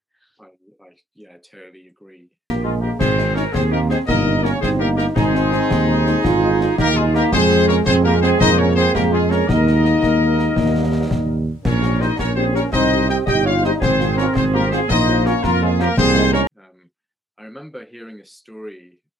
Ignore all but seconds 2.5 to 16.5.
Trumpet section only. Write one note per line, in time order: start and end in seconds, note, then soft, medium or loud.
2.64 2.72 G#4 medium
2.64 2.70 A#4 soft
2.82 2.90 A#4 medium
2.99 3.33 C5 medium
3.35 3.43 C#5 medium
3.54 3.62 C5 medium
3.71 3.80 A#4 medium
3.89 3.98 C5 medium
4.07 4.41 D#5 loud
4.43 4.62 C#5 medium
4.61 4.69 C5 loud
4.79 4.88 A#4 medium
4.97 5.05 A#4 medium
5.16 6.74 G#4 loud
6.79 6.97 A#4 loud
6.96 7.14 G#4 medium
7.15 7.23 A#4 loud
7.32 7.66 C5 loud
7.68 7.76 C#5 loud
7.85 7.94 C5 loud
8.04 8.21 A#4 medium
8.21 8.29 C5 loud
8.40 8.57 D#5 loud
8.58 8.76 C#5 loud
8.75 8.93 C5 loud
8.94 9.02 A#4 medium
9.13 9.30 G#4 medium
9.31 9.49 C#5 medium
9.47 11.46 D#5 loud
11.65 11.99 C#5 loud
12.01 12.19 D#5 medium
12.19 12.36 C#5 medium
12.36 12.44 C5 medium
12.55 12.63 C#5 medium
12.72 13.06 D#5 loud
13.10 13.18 G5 loud
13.28 13.45 G5 loud
13.46 13.62 F5 medium
13.65 13.73 D#5 medium
13.83 14.16 C5 loud
14.17 14.25 C#5 medium
14.35 14.43 C5 medium
14.54 14.71 A#4 medium
14.71 14.79 C5 medium
14.89 15.23 D#5 loud
15.25 15.43 C#5 medium
15.44 15.62 A#4 loud
15.63 15.80 G#4 medium
15.81 15.98 A#4 loud
15.98 16.31 C5 loud
16.33 16.41 C#5 loud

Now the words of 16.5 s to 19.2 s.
Um, I remember hearing a story.